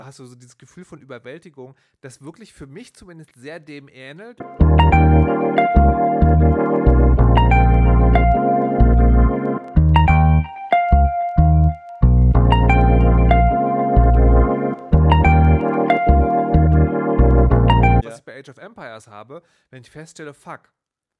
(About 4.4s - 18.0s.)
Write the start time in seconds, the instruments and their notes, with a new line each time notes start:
Already playing: clean electric guitar F5
4.60 fingered electric bass D#2, tonewheel organ D#3 G3 A#3 C#4 F4
4.79 clean electric guitar A#5
4.92 fingered electric bass D#2, clean electric guitar G5
5.58 clean electric guitar F5
5.74 fingered electric bass C#2, tonewheel organ D#3 G3 A#3 C#4 F4
6.22 fingered electric bass D#2
6.39 tonewheel organ D#3 G3 A#3 C#4 F4
6.86 fingered electric bass B1
7.17 fingered electric bass A#1, tonewheel organ C#3 G#3 A#3 C4 F4
7.37 clean electric guitar A#5
7.51 clean electric guitar G5
8.15 clean electric guitar F5
8.34 tonewheel organ C#3 G#3 A#3 C4 F4
8.80 fingered electric bass A#1
8.98 tonewheel organ C#3 G#3 A#3 C4 F4
9.77 fingered electric bass D#2
9.96 clean electric guitar A#5
10.08 fingered electric bass D#2, clean electric guitar G5
10.72 clean electric guitar F5
10.92 fingered electric bass C#2
11.38 fingered electric bass D#2
12.03 fingered electric bass B1
12.33 fingered electric bass A#1, tonewheel organ C#3 G#3 A#3 C4 F4
12.52 clean electric guitar A#5
12.69 clean electric guitar G5
13.31 clean electric guitar F5
13.50 tonewheel organ C#3 G#3 A#3 C4 F4
13.96 fingered electric bass A#1
14.14 tonewheel organ C#3 G#3 A#3 C4 F4
14.92 fingered electric bass D#2, tonewheel organ D#3 G3 A#3 C#4 F4
15.12 clean electric guitar A#5
15.25 fingered electric bass D#2, clean electric guitar G5
15.90 clean electric guitar F5
16.06 fingered electric bass C#2, tonewheel organ D#3 G3 A#3 C#4 F4
16.54 fingered electric bass D#2
16.72 tonewheel organ D#3 G3 A#3 C#4 F4
17.19 fingered electric bass B1
17.50 fingered electric bass A#1, tonewheel organ C#3 G#3 A#3 C4 F4
17.70 clean electric guitar A#5
17.83 clean electric guitar G5